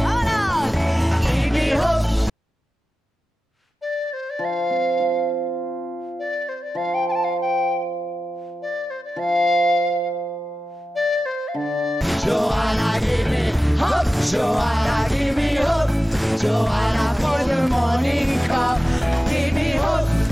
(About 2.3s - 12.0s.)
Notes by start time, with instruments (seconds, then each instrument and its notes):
3.82 dizi D5
4.13 dizi C5
4.30 dizi D5
4.39 hammered dulcimer F3
4.45 dizi F5
4.70 hammered dulcimer C4
5.00 hammered dulcimer F4
6.19 dizi D5
6.49 dizi C5
6.63 dizi D5
6.75 hammered dulcimer F3, dizi F5
6.94 dizi G5
7.09 dizi G5 A5
7.15 dizi A5
7.24 dizi F5
7.41 dizi G5
8.62 dizi D5
8.90 dizi C5
9.04 dizi D5
9.16 hammered dulcimer F3, dizi F5
10.95 dizi D5
11.26 dizi C5
11.48 dizi F5
11.54 hammered dulcimer D3, dizi D5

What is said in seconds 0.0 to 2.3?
¡Vámonos! Give me hope,